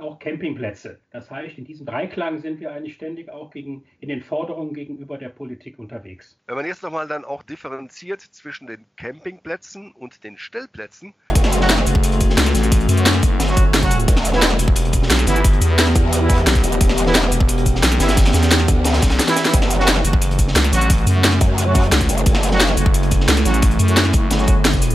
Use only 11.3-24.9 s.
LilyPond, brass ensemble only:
\new Staff \with { instrumentName = "Brass ensemble" } { \time 4/4 \key fis \phrygian \tempo 4 = 176 r8. <fis cis' fis'>16 r2. | r8. <fis cis' fis'>8 r4 <fis cis' fis'>8 r8 <fis cis' fis'>8 r16 | r8. <e b e'>16 r2 r8 <e b e'>8 | r8. <e b e'>8 r4 <e b e'>8 r4 r16 |
r8. <e b e'>16 r2 r8 <e b e'>8 | r2. r16 <e b e'>8 <e b e'>16 | r8. <fis cis' fis'>16 r2 r8 <fis cis' fis'>8 | r8. <fis cis' fis'>8 r4 <fis cis' fis'>8 r4 r16 |
r8. <fis cis' fis'>16 r2 r8 <fis cis' fis'>8 | r8. <fis cis' fis'>8 r4 <fis cis' fis'>8 r4 r16 | }